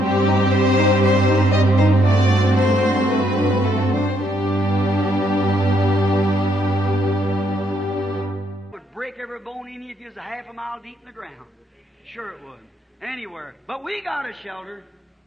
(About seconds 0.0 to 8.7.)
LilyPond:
<<
  \new Staff \with { instrumentName = "Violin section" } { \time 4/4 \key g \major \tempo 4 = 106 g'4 c''4 c''4 ees''8 c''8 | d''4 c''4 b'4 a'8 c''8 | g'1~ | g'1 | }
  \new Staff \with { instrumentName = "Violin section" } { \time 4/4 \key g \major << { g'1 | fis'2.~ fis'8 r8 | g'1~ | g'1 | } \\ { g16 c'16 ees'16 c'16 g16 c'16 ees'16 c'16 g16 c'16 ees'16 c'16 g16 c'16 ees'16 c'16 | a16 c'16 d'16 c'16 a16 c'16 d'16 c'16 a16 c'16 d'16 c'16 a16 c'16 d'16 c'16 | d'1~ | d'1 | } >> }
  \new Staff \with { instrumentName = "Viola section" } { \time 4/4 \key g \major <g c'>1 | <a c'>2.~ <a c'>8 r8 | <g b>1~ | <g b>1 | }
  \new Staff \with { instrumentName = "Cello section" } { \clef bass \time 4/4 \key g \major g,1~ | g,2.~ g,8 r8 | g,1~ | g,1 | }
>>